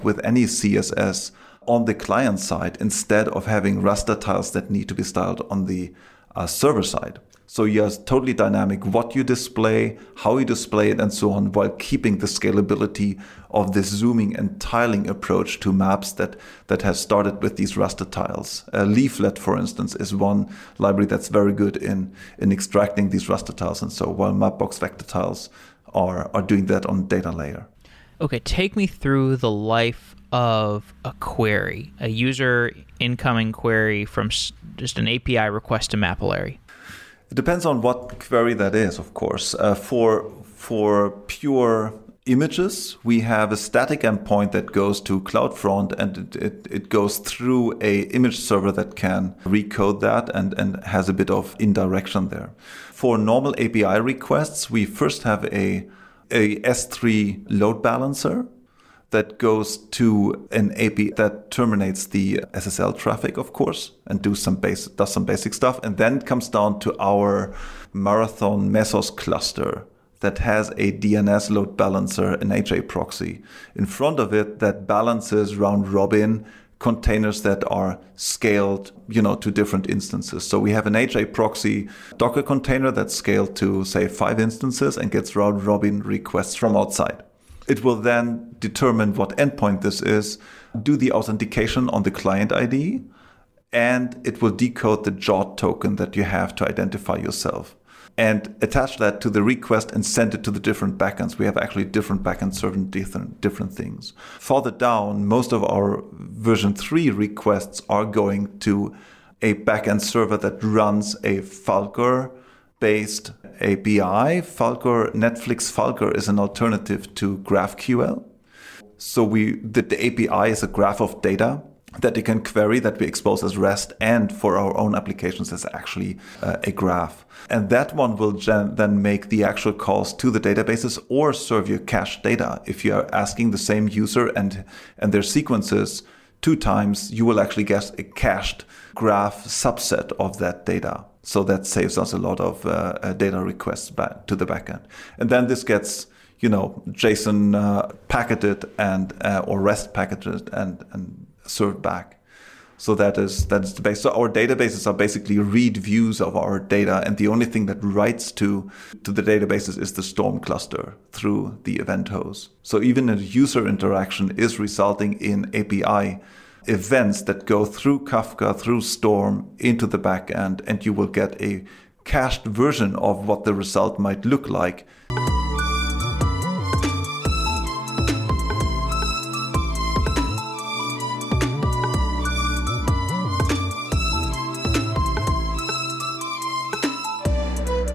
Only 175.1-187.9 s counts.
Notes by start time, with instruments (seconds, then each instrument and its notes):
Already playing: 808-style bass B2, analog synth pad D3 B3 A4, violin section B5, synth bell D6
175.17 cross-stick
175.27 808-style bass B1, kick, closed hi-hat
175.58 violin section D6, synth bell F#6, closed hi-hat
175.90 closed hi-hat
176.00 808-style bass B2, violin section D6, synth bell E6, closed hi-hat
176.11 808-style bass B1
176.21 808-style bass F#2, violin section B5, synth bell D6, kick, closed hi-hat
176.42 808-style bass F#3, closed hi-hat
176.57 808-style bass F#2
176.62 violin section C6
176.73 808-style bass F#2, kick, cross-stick, closed hi-hat
176.78 closed hi-hat
176.83 violin section D6, snare, clap, closed hi-hat
176.89 closed hi-hat
177.04 violin section D6, closed hi-hat
177.25 808-style bass A1, analog synth pad C3 A3 E4, violin section E6, kick, closed hi-hat
177.46 808-style bass E2, synth bell A5
177.56 808-style bass A1, closed hi-hat
177.67 violin section C6, closed hi-hat
177.88 violin section E6, closed hi-hat
177.98 808-style bass A2, kick
178.08 snare, clap, closed hi-hat
178.29 808-style bass A1, synth bell C6, violin section C6, kick
178.39 closed hi-hat
178.50 808-style bass A2, cross-stick
178.60 808-style bass A1, kick, closed hi-hat
178.92 violin section E6, synth bell E6, closed hi-hat
179.02 cross-stick
179.23 closed hi-hat
179.33 synth bell D6, violin section E6, closed hi-hat
179.54 808-style bass A1, synth bell C6, violin section D6, kick, closed hi-hat
179.75 violin section C6, closed hi-hat
179.96 808-style bass G1, kick
180.06 808-style bass A1, violin section E6, kick, cross-stick, closed hi-hat
180.17 synth bell B5, snare, clap, closed hi-hat
180.27 808-style bass A2
180.38 synth bell A5, closed hi-hat
180.58 analog synth pad B2 D4, violin section D6, closed hi-hat
180.79 synth bell B5
180.90 closed hi-hat
181.00 violin section B5, closed hi-hat
181.21 violin section D6, closed hi-hat
181.31 808-style bass B2, kick
181.42 snare, clap, closed hi-hat
181.52 808-style bass D3
181.63 808-style bass B2, violin section B5, synth bell D6, kick
181.73 closed hi-hat
181.84 cross-stick
181.94 808-style bass B1, kick, closed hi-hat
182.25 violin section D6, synth bell F#6, closed hi-hat
182.56 closed hi-hat
182.67 808-style bass B2, violin section D6, synth bell E6, closed hi-hat
182.77 808-style bass B1
182.88 808-style bass F#2, violin section B5, synth bell D6, kick, closed hi-hat
183.09 808-style bass F#3, closed hi-hat
183.24 808-style bass F#2
183.29 violin section C6
183.40 808-style bass F#2, kick, cross-stick, closed hi-hat
183.45 closed hi-hat
183.50 violin section D6, snare, clap, closed hi-hat
183.55 closed hi-hat
183.71 violin section D6, closed hi-hat
183.92 808-style bass A1, analog synth pad C3 E4, violin section E6, kick, closed hi-hat
184.13 808-style bass E2, synth bell A5
184.23 808-style bass A1, closed hi-hat
184.33 violin section C6, closed hi-hat
184.54 violin section E6, closed hi-hat
184.65 808-style bass A2, kick
184.75 snare, clap, closed hi-hat
184.96 808-style bass A1, synth bell C6, violin section C6, kick
185.06 closed hi-hat
185.17 808-style bass A2, cross-stick
185.27 808-style bass A1, kick, closed hi-hat
185.58 violin section E6, synth bell E6, closed hi-hat
185.69 cross-stick
185.90 closed hi-hat
186.00 synth bell D6, violin section E6, closed hi-hat
186.21 synth bell C6, violin section D6, closed hi-hat
186.41 violin section C6, closed hi-hat
186.73 violin section E6, cross-stick, closed hi-hat
186.83 synth bell B5, snare, clap, closed hi-hat
187.04 synth bell A5, closed hi-hat
187.25 808-style bass B1, violin section D5, kick, closed hi-hat, downlifter
187.56 closed hi-hat
187.66 violin section B4, closed hi-hat
187.88 violin section D5, closed hi-hat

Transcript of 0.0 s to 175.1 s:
with any CSS on the client side, instead of having raster tiles that need to be styled on the uh, server side. So you're totally dynamic what you display, how you display it, and so on, while keeping the scalability of this zooming and tiling approach to maps that, that has started with these raster tiles. A leaflet, for instance, is one library that's very good in, in extracting these raster tiles. And so while Mapbox vector tiles are, are doing that on data layer. Okay, take me through the life of a query, a user incoming query from just an API request to Mapillary. It depends on what query that is, of course. Uh, for for pure images, we have a static endpoint that goes to CloudFront and it, it, it, goes through a image server that can recode that and, and has a bit of indirection there. For normal API requests, we first have a, a S3 load balancer that goes to an API that terminates the SSL traffic, of course, and do some base, does some basic stuff, and then comes down to our Marathon Mesos cluster that has a DNS load balancer, an HA proxy in front of it that balances round robin containers that are scaled, you know, to different instances. So we have an HA proxy Docker container that's scaled to say five instances and gets round robin requests from outside. It will then determine what endpoint this is, do the authentication on the client ID, and it will decode the JWT token that you have to identify yourself and attach that to the request and send it to the different backends. We have actually different backends serving different, different things. Further down, most of our version 3 requests are going to a backend server that runs a Falcor based API. Falcor, Netflix Falcor is an alternative to GraphQL. So we, the, the API is a graph of data that you can query that we expose as REST and for our own applications as actually uh, a graph. And that one will gen- then make the actual calls to the databases or serve you cached data. If you are asking the same user and, and their sequences two times, you will actually get a cached graph subset of that data. So that saves us a lot of uh, uh, data requests back to the backend. And then this gets you know, JSON uh, packeted and uh, or REST packeted and and served back. So that is that is the base. So our databases are basically read views of our data, and the only thing that writes to to the databases is the Storm cluster through the event host. So even a user interaction is resulting in API events that go through Kafka, through Storm into the backend, and you will get a cached version of what the result might look like